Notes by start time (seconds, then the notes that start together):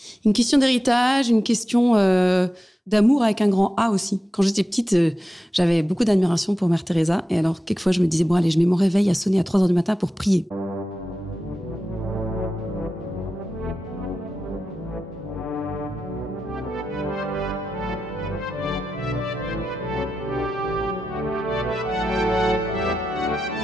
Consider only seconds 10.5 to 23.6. Already playing: G2
10.93 F#1 F#2
11.14 G1 G2
11.35 A1 A2 D3
11.56 B1 B2 E3
11.77 A1 A2 F#3
11.98 G3
12.19 F#3
12.60 G1 G2 E3
13.02 F#1 F#2 F#3
13.23 G3
13.44 E1 E2 A3
13.86 F#1 F#2 B3
14.08 A3
14.29 G1 G2 G3
14.50 F#3
14.71 A1 A2 E3
15.14 F#1 F#2 D3
15.56 G1 G2
15.77 A1 A2
15.99 B1 B2 F#3
16.20 G3
16.41 C2 C3 A3 G4
16.62 B3 A4
16.83 D2 D3 G3 B4
17.04 C5
17.25 G1 G2 B4
17.67 A1 A2 F#3 A4
18.09 G1 G2 E3 B4
18.30 C5
18.51 F#1 F#2 D3 D5
18.93 B1 B2 D3 E5
19.14 D5
19.35 A1 A2 E3 C5
19.55 B4
19.76 C2 C3 F#3 A4
20.18 B1 B2 D3 G4
20.60 A1 A2 E3
20.80 F#3
21.01 D2 D3 A3 F#4
21.22 G4
21.43 B1 B2 A4 D5
21.63 B4 E5
21.84 A1 A2 F#3 A4 F#5
22.04 G5
22.25 F#5
22.66 E2 E3 G3 G4 E5
23.08 D2 D3 A3 F#4 F#5
23.28 G5
23.49 C#2 C#3 A3 E4 A5